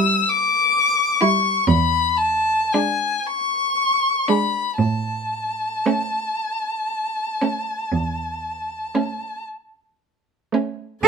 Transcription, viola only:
0.00 0.19 G3 medium
1.22 1.56 G3 soft
2.75 3.15 G#3 soft
4.29 4.67 G#3 medium
5.86 6.25 A3 soft
7.42 7.80 A3 soft
8.95 9.32 A3 soft
10.52 10.91 A3 soft

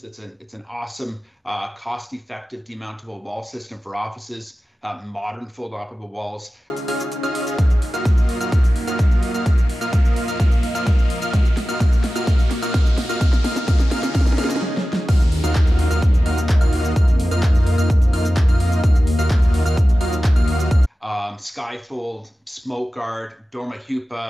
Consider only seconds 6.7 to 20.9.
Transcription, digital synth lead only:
6.88 7.02 F6 medium
7.23 7.56 F6 loud
7.59 7.72 F6 medium
7.94 8.38 F6 medium
8.41 8.50 F6 medium
8.52 8.66 F6 medium
8.87 9.31 F6 loud
9.34 9.44 F6 medium
9.46 9.59 F6 medium
9.81 10.25 F6 medium
10.28 10.38 F6 medium
10.40 10.53 F6 medium
10.75 11.19 F6 loud
11.22 11.32 F6 medium
11.33 11.47 F6 medium
11.69 11.79 F6 loud
12.16 12.25 F6 loud
12.62 12.72 F6 loud
12.74 12.87 F6 medium
13.09 13.19 F6 loud
13.21 13.34 F6 medium
13.44 13.58 F6 medium
13.68 13.81 F6 medium
13.91 14.05 F6 loud
14.15 14.28 F6 medium
14.38 14.52 F6 medium
15.09 15.22 F6 medium
15.44 15.88 F6 loud
15.91 16.04 F6 medium
16.26 16.39 F6 medium
16.61 16.93 F6 loud
16.96 17.09 F6 medium
17.31 17.75 F6 loud
17.78 17.91 F6 loud
18.13 18.27 F6 medium
18.48 18.81 F6 loud
18.84 18.97 F6 medium
19.19 19.63 F6 loud
19.65 19.79 F6 medium
20.01 20.14 F6 medium
20.36 20.68 F6 loud
20.71 20.84 F6 medium

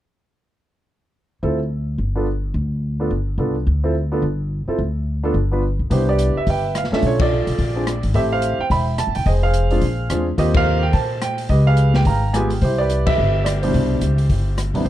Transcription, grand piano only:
1.43 1.58 C4 medium
1.43 1.58 E4 soft
1.43 1.58 F4 soft
1.43 1.58 A4 medium
2.15 2.25 B3 medium
2.15 2.26 D4 soft
2.15 2.26 F4 soft
2.15 2.26 A4 medium
3.00 3.10 B3 medium
3.00 3.10 D4 soft
3.00 3.10 F4 soft
3.00 3.10 A4 medium
3.38 3.54 B3 soft
3.38 3.54 D4 soft
3.38 3.54 F4 soft
3.38 3.54 A4 medium
3.84 3.94 C4 medium
3.84 3.94 E4 medium
3.84 3.94 F4 soft
3.84 3.94 A4 medium
4.12 4.21 B3 medium
4.12 4.22 D4 soft
4.12 4.22 F4 medium
4.12 4.22 A4 medium
4.68 4.78 C4 medium
4.68 4.78 E4 soft
4.68 4.78 F4 soft
4.68 4.78 A4 medium
5.23 5.33 B3 medium
5.23 5.33 D4 medium
5.23 5.34 F4 medium
5.23 5.34 A4 medium
5.51 5.61 B3 medium
5.51 5.62 D4 soft
5.51 5.62 F4 medium
5.51 5.62 B4 medium
5.90 6.32 B3 medium
5.90 6.32 D4 soft
5.90 6.32 E4 soft
5.90 6.08 G4 medium
5.90 6.07 C5 medium
6.08 6.60 G4 medium
6.08 6.49 B4 medium
6.08 6.37 D5 medium
6.37 6.47 E5 medium
6.49 7.00 B4 medium
6.49 6.93 E5 medium
6.49 6.77 G5 medium
6.78 6.83 F5 medium
6.92 7.28 C#4 medium
6.92 7.28 D4 medium
6.92 7.05 F4 medium
6.92 7.05 A4 medium
6.92 7.03 E5 medium
7.07 7.21 F4 medium
7.07 7.20 A4 medium
7.07 7.22 C#5 medium
7.22 7.75 F4 medium
7.22 7.57 A4 medium
7.22 8.00 D5 medium
7.76 7.85 C4 medium
7.76 7.85 D4 soft
7.76 7.86 F4 soft
7.76 7.86 G#4 medium
8.14 8.56 A3 medium
8.14 8.56 C4 medium
8.14 8.56 E4 medium
8.14 8.56 G4 medium
8.14 8.32 C5 medium
8.14 8.20 E5 medium
8.32 8.84 C5 medium
8.32 8.61 F5 medium
8.61 8.65 G5 medium
8.71 9.24 E5 medium
8.71 9.14 G5 medium
8.71 9.00 B5 medium
8.99 9.16 A5 medium
9.16 9.27 G5 medium
9.26 9.43 G#4 medium
9.26 9.43 C5 medium
9.26 9.31 D#5 medium
9.43 10.24 G#4 medium
9.43 10.24 C5 medium
9.43 10.23 F5 medium
9.71 9.81 G#3 medium
9.71 9.81 C4 medium
9.71 9.81 D4 medium
9.71 9.82 F4 medium
10.10 10.25 G#3 medium
10.10 10.26 C4 soft
10.10 10.26 D4 soft
10.10 10.26 F4 medium
10.38 10.79 A#3 medium
10.38 10.80 C4 medium
10.38 10.79 F4 medium
10.38 10.80 G4 medium
10.38 10.56 C5 medium
10.38 10.56 D#5 medium
10.57 11.09 A#4 medium
10.57 10.94 C5 medium
10.57 10.85 F5 loud
10.83 10.93 G5 medium
10.93 11.47 C5 medium
10.93 11.19 A5 medium
11.22 11.38 G5 medium
11.50 12.03 G4 medium
11.50 11.67 B4 medium
11.50 11.65 D#5 medium
11.67 12.20 G#4 medium
11.67 12.20 B4 medium
11.67 11.93 F5 medium
11.95 12.00 G5 medium
12.07 12.59 F5 medium
12.07 12.59 G5 medium
12.07 12.35 A#5 medium
12.33 12.49 G#3 medium
12.33 12.50 B3 medium
12.33 12.50 F4 medium
12.33 12.50 G4 medium
12.33 12.49 G#5 medium
12.62 13.15 E4 medium
12.62 12.79 G4 medium
12.62 12.78 C5 medium
12.78 13.07 G4 medium
12.78 13.07 B4 medium
12.78 13.07 D5 medium
13.06 13.59 G4 medium
13.06 13.60 B4 medium
13.06 13.47 E5 medium
13.44 13.49 D5 medium
13.62 14.00 B2 medium
13.62 14.00 G3 medium
13.62 14.00 D4 medium
13.62 14.54 E4 soft
13.62 14.54 G4 medium
13.62 14.53 C5 medium
14.74 14.90 C3 medium
14.74 14.90 G3 soft
14.74 14.90 B3 soft
14.74 14.90 D4 soft
14.74 14.84 E4 medium
14.85 14.90 E4 medium
14.85 14.90 G4 medium
14.85 14.90 C5 medium

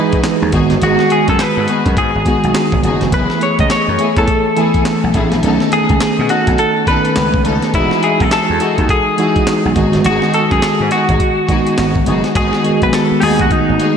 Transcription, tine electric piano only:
0.00 0.54 E3 medium
0.00 0.53 G#3 medium
0.00 0.55 D#4 medium
0.00 0.54 F#4 medium
0.00 0.53 G#4 medium
0.52 1.46 D#3 loud
0.52 1.46 G#3 medium
0.52 1.47 B3 medium
0.52 1.47 F#4 loud
2.26 2.89 D#3 medium
2.26 2.89 G#3 medium
2.26 2.89 B3 medium
2.26 2.89 F#4 medium
3.12 3.96 E3 medium
3.12 3.96 A3 medium
3.12 3.96 B3 medium
3.12 3.96 G#4 medium
4.57 5.20 E3 medium
4.57 5.20 A3 medium
4.57 5.20 B3 medium
4.57 5.20 G#5 medium
5.43 6.27 D#3 medium
5.43 6.27 A3 medium
5.43 6.27 B3 medium
5.43 6.27 C#4 medium
6.87 7.50 D#3 medium
6.87 7.51 B3 medium
6.87 7.51 C#4 medium
6.87 7.51 A4 medium
7.74 8.57 E3 medium
7.74 8.58 G#3 medium
7.74 8.58 D#4 medium
7.74 8.58 F#4 medium
9.18 9.76 E3 medium
9.18 9.75 G#3 medium
9.18 9.76 D#4 medium
9.18 9.76 F#4 medium
9.76 10.69 D#3 loud
9.76 10.70 G#3 medium
9.76 10.70 B3 medium
9.76 10.70 F#4 loud
11.49 12.12 D#3 medium
11.49 12.12 G#3 medium
11.49 12.12 B3 medium
11.49 12.12 F#4 medium
11.78 12.32 F#5 medium
12.35 12.58 D#3 medium
12.35 12.58 G#3 medium
12.35 12.58 B3 medium
12.35 12.58 F#4 medium
12.64 13.08 D#3 medium
12.64 13.08 G#3 medium
12.64 13.09 B3 medium
12.64 13.09 F#4 medium
13.22 13.96 D#3 medium
13.22 13.96 G#3 medium
13.22 13.30 A3 medium
13.22 13.96 D#4 medium
13.29 13.96 B3 medium

